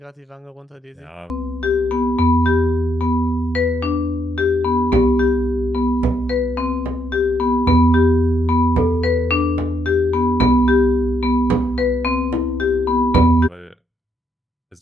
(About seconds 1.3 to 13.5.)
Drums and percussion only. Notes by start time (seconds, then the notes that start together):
4.93 frame drum
6.03 frame drum
6.86 frame drum
7.67 frame drum
8.76 frame drum
9.58 frame drum
10.40 frame drum
11.50 frame drum
12.33 frame drum
13.15 frame drum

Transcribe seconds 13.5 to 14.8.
weil. Also,